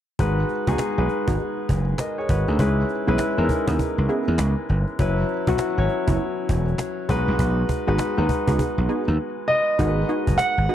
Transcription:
0.19 slap bass G#1, grand piano G#3 D#4 F#4 B4, cajon bass
0.49 cajon slap
0.67 slap bass C#2, grand piano G#3 D#4 F#4 G#4, analog polysynth B3 D#4 F#4 G#4, cajon bass
0.78 cajon slap
0.98 slap bass B1, grand piano G#3 D#4 F#4 B4
1.09 cajon slap
1.27 slap bass G#1, analog polysynth B3 D#4 F#4 G#4, cajon bass
1.39 cajon slap
1.69 slap bass F#1, cajon bass
1.88 cajon slap
1.98 grand piano A#4 D#5, cajon slap
2.18 grand piano G#4 C#5
2.29 slap bass G#1, grand piano F#4 B4, cajon bass
2.48 slap bass D2, grand piano D#4 G#4, cajon slap
2.59 slap bass C#2, grand piano G#3 C#4 E4 B4, cajon bass
2.89 cajon slap
3.07 slap bass B1, grand piano G#3 C#4 E4 B4, analog polysynth B3 C#4 E4 G#4, cajon slap
3.18 cajon slap
3.37 slap bass E2, grand piano G#3 C#4 D#4 A#4
3.45 grand piano E4
3.49 cajon bass
3.67 slap bass D#2, analog polysynth B3 C#4 E4 G#4, cajon bass
3.79 cajon bass
3.98 slap bass C#2
4.09 analog polysynth B3 C#4 E4 G#4, cajon slap
4.28 slap bass E2, cajon slap
4.38 slap bass C#2, cajon slap
4.69 slap bass G1, cajon slap
4.88 cajon slap
4.99 slap bass F#1, grand piano F#3 C#4 E4 B4, cajon bass
5.29 cajon slap
5.47 slap bass B1, grand piano F#3 C#4 E4 F#4, analog polysynth B3 C#4 E4 F#4, cajon bass
5.58 muted slap bass stroke, cajon slap
5.77 slap bass G#1, grand piano F#3 C#4 E4 C#5
5.89 cajon slap
6.07 slap bass F#1, analog polysynth B3 C#4 E4 F#4, cajon bass
6.49 slap bass E1, cajon bass
6.68 cajon slap
6.78 cajon slap
7.09 slap bass B1, grand piano G#3 D#4 F#4 B4, cajon bass
7.28 slap bass C2, cajon slap
7.39 slap bass B1, cajon bass
7.69 cajon bass, cajon slap
7.87 slap bass G#1, grand piano G#3 D#4 F#4 B4, analog polysynth B3 D#4 F#4 G#4, cajon slap
7.98 muted slap bass stroke, cajon slap
8.17 slap bass D#2, grand piano G#3 D#4 F#4 B4
8.29 cajon bass
8.47 slap bass C#2, analog polysynth B3 D#4 F#4 G#4, cajon bass
8.59 cajon bass
8.78 slap bass B1
8.89 analog polysynth B3 D#4 F#4 G#4, cajon slap
9.08 slap bass D#2, cajon slap
9.48 grand piano D#5
9.79 slap bass G#1, grand piano G#3 D#4 F#4 A#4, analog polysynth B3 D#4 F#4 G#4, cajon bass
9.87 grand piano B4
10.09 analog polysynth B3 D#4 F#4 G#4, cajon slap
10.27 slap bass F#1, cajon bass
10.38 grand piano F#5, cajon slap
10.58 slap bass G#1
10.69 analog polysynth B3 D#4 F#4 G#4, cajon slap

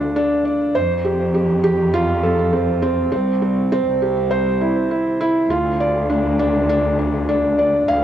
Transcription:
Already playing: cello section D2, felt piano D4 F4 A4 D5
0.16 felt piano D4
0.45 felt piano D5
0.74 cello section F2, felt piano C5
1.04 felt piano G4
1.34 felt piano G4
1.64 felt piano G4
1.94 felt piano F4
2.23 felt piano A4
2.53 felt piano C4
2.82 felt piano C4
3.12 cello section C2, felt piano C4
3.42 felt piano C4
3.72 felt piano C4
3.86 cello section C2
4.02 felt piano G4
4.31 felt piano C5
4.61 felt piano E4
4.91 felt piano E4
5.21 felt piano E4
5.50 cello section D2, felt piano F4
5.80 felt piano D5
6.10 felt piano D4
6.39 felt piano D4
6.69 felt piano D4
6.99 felt piano D4
7.29 felt piano D4
7.58 felt piano D5
7.88 cello section D2, felt piano F5

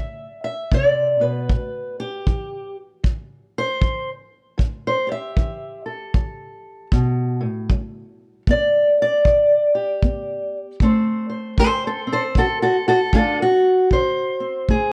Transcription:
Already playing: steel-string acoustic guitar D3 E5
0.44 steel-string acoustic guitar E5
0.72 steel-string acoustic guitar C3 D5, kick
1.20 steel-string acoustic guitar B2 B4
1.49 steel-string acoustic guitar A2, kick
2.00 steel-string acoustic guitar G4
2.27 steel-string acoustic guitar E3, kick
3.04 steel-string acoustic guitar E3, kick
3.58 steel-string acoustic guitar C5
3.81 steel-string acoustic guitar E3, kick
4.58 steel-string acoustic guitar A2, kick
4.87 steel-string acoustic guitar C5
5.07 steel-string acoustic guitar G4
5.12 steel-string acoustic guitar E5
5.36 steel-string acoustic guitar E3, kick
5.86 steel-string acoustic guitar A4
6.14 steel-string acoustic guitar E3, kick
6.92 steel-string acoustic guitar B2, kick
7.41 steel-string acoustic guitar A2
7.70 steel-string acoustic guitar G3, kick
8.47 steel-string acoustic guitar B3 D5, kick
9.02 steel-string acoustic guitar D5
9.25 steel-string acoustic guitar D3, kick
9.75 steel-string acoustic guitar G4
10.03 steel-string acoustic guitar B3, kick
10.80 steel-string acoustic guitar D3 A3 C4 C5, kick
11.30 steel-string acoustic guitar C5
11.58 steel-string acoustic guitar A3 A4 C5, kick
11.87 steel-string acoustic guitar A4 C5
12.07 steel-string acoustic guitar C4
12.12 steel-string acoustic guitar A4 C5
12.35 steel-string acoustic guitar A2 F#4 A4, kick
12.62 steel-string acoustic guitar F#4 A4
12.88 steel-string acoustic guitar F#4 A4
13.13 steel-string acoustic guitar A3 D4 F4 A4, kick
13.42 steel-string acoustic guitar F#4
13.91 steel-string acoustic guitar D3 C5, kick
14.40 steel-string acoustic guitar C4
14.69 steel-string acoustic guitar A3 G#4, kick

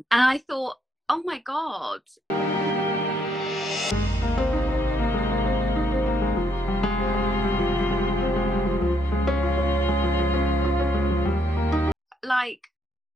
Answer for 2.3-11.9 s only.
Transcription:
Already playing: string quartet D#3 G3 A#3 G4, felt piano A#3 D#4 G4 A#4, riser
2.54 felt piano G4
2.68 reverse cymbal
3.91 sub bass G#1, string quartet C3 A#3 D#4, felt piano G#3, sub drop
4.22 felt piano A#3
4.38 felt piano C4
4.53 felt piano D#4
4.68 felt piano C4
4.99 felt piano A#3
5.14 felt piano G#3
5.31 felt piano A#3
5.46 felt piano C4
5.76 felt piano D#4
5.91 felt piano C4
6.06 felt piano A#3
6.22 felt piano G#3
6.35 sub bass F1, string quartet C3 F4 G4, felt piano F3
6.68 felt piano G3
6.83 felt piano G#3
6.99 felt piano C4
7.14 felt piano G#3
7.44 felt piano G3
7.59 felt piano F3
7.76 felt piano G3
7.91 felt piano G#3
8.21 felt piano C4
8.36 felt piano G#3
8.51 felt piano G3
8.66 felt piano F3
8.80 sub bass C#2, string quartet C#3 F3 F4, felt piano F3
9.12 felt piano G#3
9.27 felt piano C#4
9.43 felt piano F4
9.58 felt piano C#4
9.88 felt piano G#3
10.04 felt piano F3
10.19 felt piano G#3
10.34 felt piano C#4
10.65 felt piano F4
10.80 felt piano C#4
10.94 felt piano G#3
11.10 felt piano F3
11.25 sub bass D#2, string quartet D#3 G3 A#3 G4, felt piano G3
11.57 felt piano A#3
11.72 felt piano D#4
11.88 felt piano G4

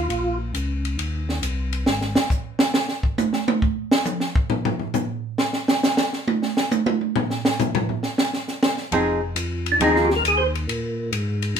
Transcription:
Already playing: tonewheel organ F4
0.09 tonewheel organ A#1, ride
0.54 tonewheel organ C#2, hi-hat pedal, ride
0.85 ride
0.98 tonewheel organ D#2, ride
1.29 snare
1.42 tonewheel organ C2, hi-hat pedal, ride
1.73 ride
1.86 tonewheel organ G#1, snare
2.01 snare
2.15 snare
2.30 kick, hi-hat pedal
2.59 snare
2.74 snare
2.88 snare
3.03 kick
3.18 hi-hat pedal, high tom
3.33 snare
3.48 high tom
3.62 kick
3.91 snare
4.06 hi-hat pedal, mid tom
4.20 snare
4.35 kick
4.50 floor tom
4.65 floor tom
4.79 floor tom
4.94 floor tom, hi-hat pedal
5.38 snare
5.53 snare
5.68 snare
5.83 snare, hi-hat pedal
5.97 snare
6.13 snare
6.28 high tom
6.42 snare
6.57 snare
6.71 hi-hat pedal, high tom
6.86 high tom
7.01 high tom
7.16 floor tom
7.30 snare
7.45 snare
7.60 floor tom, hi-hat pedal
7.75 floor tom
7.89 floor tom
8.03 snare
8.18 snare
8.33 snare
8.48 snare, hi-hat pedal
8.63 snare
8.77 snare
8.91 tonewheel organ F1, hollow-body jazz guitar F3 C4 D#4 G#4, ride
9.35 tonewheel organ F2, hi-hat pedal, ride
9.66 ride
9.72 tonewheel organ D4
9.80 tonewheel organ D#2, hollow-body jazz guitar F3 C4 D#4 G#4, ride
9.84 tonewheel organ D#4
9.96 tonewheel organ F4, snare
10.05 tonewheel organ G4
10.10 snare
10.16 tonewheel organ A#4
10.23 tonewheel organ D#2, hi-hat pedal, ride
10.28 tonewheel organ G#4
10.37 tonewheel organ C5
10.55 ride
10.67 tonewheel organ A#2, ride
11.11 tonewheel organ G#2, hi-hat pedal, ride
11.42 ride
11.55 tonewheel organ G2

